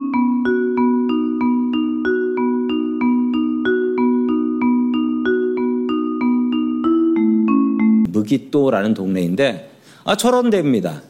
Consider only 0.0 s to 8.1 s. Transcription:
0.14 B3
0.45 F#4
0.77 B3
1.09 D#4
1.41 B3
1.73 D#4
2.05 F#4
2.37 B3
2.70 D#4
3.01 B3
3.34 D#4
3.65 F#4
3.98 B3
4.29 D#4
4.62 B3
4.94 D#4
5.26 F#4
5.57 B3
5.89 D#4
6.21 B3
6.52 D#4
6.84 E4
7.16 A3
7.48 C#4
7.80 A3

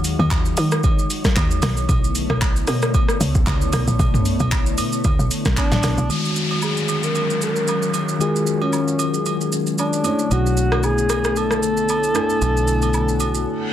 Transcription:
Already playing: D#2 D#3 F#3 G#3 D#4 C#5
0.04 open hi-hat, shaker
0.19 D#2, high agogo
0.30 kick, clap, low woodblock, shaker
0.46 shaker
0.57 D#3, open hi-hat, high agogo, shaker
0.72 cross-stick, shaker
0.83 kick, high agogo, shaker
0.99 shaker
1.10 open hi-hat, shaker
1.24 kick, cross-stick, snare, shaker
1.36 D#2, kick, clap, high agogo, low woodblock, shaker
1.51 shaker
1.62 B1 D3 A3 B3 E4, cross-stick, snare, open hi-hat, high agogo, shaker
1.77 shaker
1.89 B1, kick, high agogo, shaker
2.04 shaker
2.15 open hi-hat, shaker
2.30 B1, cross-stick, high agogo
2.41 kick, clap, low woodblock, shaker
2.56 shaker
2.67 B2, cross-stick, open hi-hat, high agogo, shaker
2.82 cross-stick, shaker
2.94 kick, high agogo, shaker
3.08 cross-stick, shaker
3.21 C#2, open hi-hat, shaker
3.35 kick, shaker
3.46 C#2, kick, clap, high agogo, low woodblock, shaker
3.61 shaker
3.73 B1, cross-stick, open hi-hat, high agogo, shaker
3.88 A#1, shaker
3.99 B1, kick, high agogo, shaker
4.14 mid tom, shaker
4.25 open hi-hat, shaker
4.40 B1, high agogo, shaker
4.51 kick, clap, low woodblock, shaker
4.66 shaker
4.78 B2, open hi-hat, high agogo, shaker
4.92 shaker
5.04 D2, kick, high agogo, shaker
5.19 B1, shaker
5.31 open hi-hat, shaker
5.45 B1, kick, cross-stick, snare, shaker
5.57 D4, kick, clap, high agogo, low woodblock, shaker
5.72 A1, snare, shaker
5.83 B1, cross-stick, snare, open hi-hat, high agogo, shaker
5.98 B1, shaker
6.09 D#3 F#3 G#3 C#4 F#4 C#5 F5, downlifter, high agogo, shaker
6.25 shaker
6.36 shaker
6.51 high agogo
6.62 G#4, low woodblock, shaker
6.77 shaker
6.88 high agogo, shaker
7.03 A#4, shaker
7.15 high agogo, shaker
7.30 shaker
7.42 A#4, shaker
7.56 shaker
7.68 high agogo, low woodblock, shaker
7.82 shaker
7.94 high agogo, shaker
8.09 shaker
8.19 D#3 G#3 F4 F#4 G#4 A#4, high agogo, shaker
8.36 shaker
8.47 shaker
8.62 C#4, high agogo
8.73 low woodblock, shaker
8.88 shaker
8.99 high agogo, shaker
9.14 shaker
9.26 high agogo, shaker
9.41 shaker
9.52 shaker
9.67 shaker
9.78 D4, high agogo, low woodblock, shaker
9.93 shaker
10.04 D3 A3 B3 C#4 E4 C#5, high agogo, shaker
10.11 D4
10.19 shaker
10.31 B1 F#4, high agogo, shaker
10.46 shaker
10.57 shaker
10.72 cross-stick, high agogo
10.83 G#4, low woodblock, shaker
10.98 shaker
11.09 cross-stick, high agogo, shaker
11.24 cross-stick, shaker
11.36 A4, high agogo, shaker
11.51 cross-stick, shaker
11.63 shaker
11.77 shaker
11.89 high agogo, low woodblock, shaker
12.03 shaker
12.14 A3 D4 E4 F#4 G#5, cross-stick, high agogo, shaker
12.30 shaker
12.42 B1, high agogo, shaker
12.57 shaker
12.68 shaker
12.82 high agogo, shaker
12.94 low woodblock, shaker
13.09 shaker
13.20 high agogo, shaker
13.35 shaker
13.47 reverse cymbal

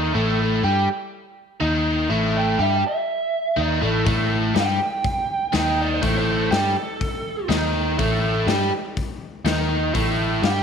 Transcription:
Already playing: D#2 D#3 D#4 A4
0.14 A1 A2 A3
0.63 G2 G3 G4
1.60 D#2 D#3 D#4
2.10 A1 A2 A3
2.37 G5
2.59 G2 G3 G4 E5
2.74 A5
2.87 E5
3.56 D#2 D#3 D#4 D5
3.81 A1 A2 A3
3.85 A4
4.05 A1 A2 A3, kick, open hi-hat
4.54 G2 G3 G4, snare, open hi-hat
4.59 G5
5.04 kick, open hi-hat
5.52 D#2 D#3 D#4, snare, open hi-hat
5.57 G5
5.81 D5
5.94 C5
6.01 A1 A2 A3, kick, open hi-hat
6.18 C5
6.50 G2 G3 G4, snare, open hi-hat
6.55 A4
7.01 kick, open hi-hat
7.49 D#2 D#3 D#4, snare, open hi-hat
7.98 A1 A2 A3, kick, open hi-hat
8.46 G2 G3 G4, snare, open hi-hat
8.97 kick, open hi-hat
9.44 D#2 D#3 D#4, snare, open hi-hat
9.94 A1 A2 A3, kick, open hi-hat
10.42 G2 G3 G4 G5, snare, open hi-hat

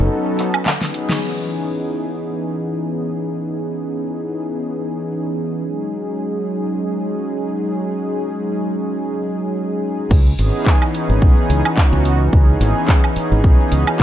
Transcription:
0.10 F#3 B3 C#4 D#4 A4
0.39 clap, open hi-hat
0.54 high woodblock
0.66 snare, clap
0.81 F#3 B3 C#4 D#4 G#4, snare
0.94 open hi-hat
1.09 snare
1.21 E3 B3 C#4 D#4 G#4, crash
5.65 F#3 G#3 C#4 D#4 G#4
10.11 C#2, kick, crash
10.38 G#1 E3 B3 C#4 D#4 G#4, open hi-hat
10.66 kick, clap
10.81 E3 B3 C#4 D#4 G#4, high woodblock
10.95 open hi-hat
11.09 G#1
11.21 B1 E3 B3 C#4 D#4 G#4, kick
11.50 C#2, open hi-hat
11.64 E3 B3 C#4 D#4 F#4, high woodblock
11.77 kick, clap
11.93 C#2
12.05 open hi-hat
12.20 E3 B3 C#4 D#4 G#4
12.33 C#2, kick
12.60 G#1 E3 B3 C#4 D#4 G#4, open hi-hat
12.88 kick, clap
13.03 E3 B3 C#4 D#4 G#4, high woodblock
13.16 muted fingered electric bass stroke, open hi-hat
13.32 G#1
13.44 B1 E3 B3 C#4 D#4 G#4, kick
13.72 C#2, open hi-hat
13.87 E3 B3 C#4 D#4 F#4, high woodblock
14.00 kick

